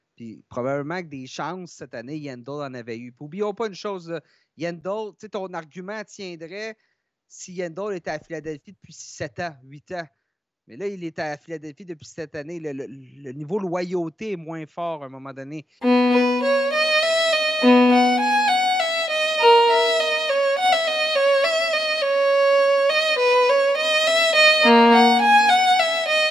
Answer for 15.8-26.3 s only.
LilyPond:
\new Staff \with { instrumentName = "Violin" } { \time 12/8 \key dis \phrygian \tempo 4. = 68 b8 b'8 cis''8 dis''8 e''8 dis''8 b8 fis''8 gis''8 fis''8 e''8 dis''8 | ais'8 e''8 dis''8 cis''8 fis''16 e''16 dis''8 cis''8 e''8 dis''8 cis''4. | dis''8 b'8 cis''8 dis''8 e''8 dis''8 ais8 fis''8 gis''8 fis''8 e''8 dis''8 | }